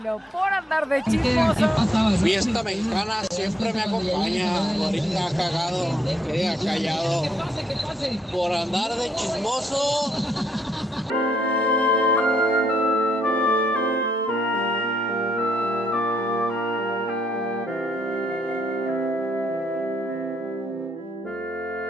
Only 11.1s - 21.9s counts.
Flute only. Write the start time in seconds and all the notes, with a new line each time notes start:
11.11 C6
12.17 F6
12.68 E6
13.22 D6
13.75 C6
14.29 A#5
15.35 E6
15.92 D6
16.49 A#5
17.07 G5
17.66 F5
18.85 E5
21.25 F5